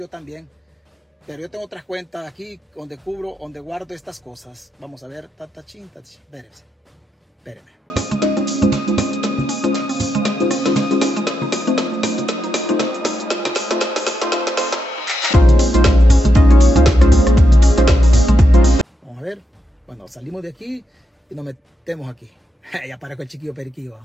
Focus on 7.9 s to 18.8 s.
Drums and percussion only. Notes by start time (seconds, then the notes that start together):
7.96 cross-stick, snare, open hi-hat, ride, low conga, shaker
8.11 closed hi-hat, high bongo, high conga, shaker
8.22 snare, closed hi-hat, ride, shaker
8.37 closed hi-hat, high bongo, shaker
8.47 open hi-hat, ride, shaker
8.62 closed hi-hat, low conga, shaker
8.72 snare, closed hi-hat, ride, high bongo, high conga, shaker
8.88 closed hi-hat, shaker
8.97 cross-stick, snare, open hi-hat, ride, high bongo, low conga, shaker
9.13 closed hi-hat, shaker
9.23 snare, closed hi-hat, ride, shaker
9.38 high bongo, high conga, shaker
9.49 open hi-hat, ride, shaker
9.64 closed hi-hat, high bongo, shaker
9.74 snare, closed hi-hat, ride, shaker
9.89 open hi-hat, shaker
10.00 open hi-hat, ride, high bongo, low conga, shaker
10.15 closed hi-hat, high conga, shaker
10.25 snare, closed hi-hat, ride, high bongo, shaker
10.40 closed hi-hat, shaker
10.50 cross-stick, open hi-hat, shaker
10.65 snare, closed hi-hat, high bongo, shaker
10.76 snare, closed hi-hat, ride, high conga, shaker
10.91 closed hi-hat, high bongo, shaker
11.01 snare, open hi-hat, ride, shaker
11.16 closed hi-hat, ride, shaker
11.27 snare, closed hi-hat, ride, high bongo, shaker
11.41 high conga, shaker
11.52 snare, open hi-hat, ride, high bongo, shaker
11.67 closed hi-hat, shaker
11.78 snare, closed hi-hat, ride, shaker
11.92 high bongo, shaker
12.03 snare, open hi-hat, ride, low conga, shaker
12.18 closed hi-hat, high bongo, high conga, shaker
12.28 snare, closed hi-hat, ride, shaker
12.44 closed hi-hat, shaker
12.54 snare, open hi-hat, ride, high bongo, shaker
12.69 closed hi-hat, low conga, shaker
12.79 snare, closed hi-hat, ride, high bongo, high conga, shaker
12.94 closed hi-hat, shaker
13.04 snare, open hi-hat, ride, low conga, shaker
13.19 closed hi-hat, high bongo, shaker
13.30 snare, closed hi-hat, ride, shaker
13.45 snare, closed hi-hat, high bongo, high conga, shaker
13.55 snare, open hi-hat, ride, shaker
13.71 snare, closed hi-hat, shaker
13.80 snare, closed hi-hat, ride, high bongo, shaker
13.96 snare, open hi-hat, shaker
14.06 snare, open hi-hat, ride, high bongo, low conga, shaker
14.22 snare, closed hi-hat, high conga, shaker
14.32 snare, closed hi-hat, ride, shaker
14.47 snare, closed hi-hat, high bongo, shaker
14.57 snare, open hi-hat, shaker
14.72 snare, closed hi-hat, high bongo, shaker
15.08 clap
15.23 clap
15.34 kick, ride, shaker
15.48 closed hi-hat, high conga, shaker
15.59 open hi-hat, ride, high bongo, shaker
15.74 closed hi-hat, shaker
15.84 kick, snare, ride, high bongo, shaker
16.00 shaker
16.10 open hi-hat, ride, low conga, shaker
16.24 closed hi-hat, high bongo, high conga, shaker
16.35 kick, ride, shaker
16.50 closed hi-hat, high bongo, shaker
16.60 open hi-hat, ride, shaker
16.76 closed hi-hat, low conga, shaker
16.86 kick, snare, ride, high bongo, high conga, shaker
17.01 cross-stick, closed hi-hat, shaker
17.12 open hi-hat, ride, high bongo, low conga, shaker
17.27 cross-stick, closed hi-hat, shaker
17.37 kick, ride, shaker
17.52 closed hi-hat, high bongo, high conga, shaker
17.62 open hi-hat, ride, shaker
17.78 closed hi-hat, high bongo, shaker
17.87 kick, snare, ride, shaker
18.03 open hi-hat, shaker
18.13 open hi-hat, ride, high bongo, low conga, shaker
18.28 closed hi-hat, high conga, shaker
18.39 kick, ride, high bongo, shaker
18.54 closed hi-hat, shaker
18.64 open hi-hat, shaker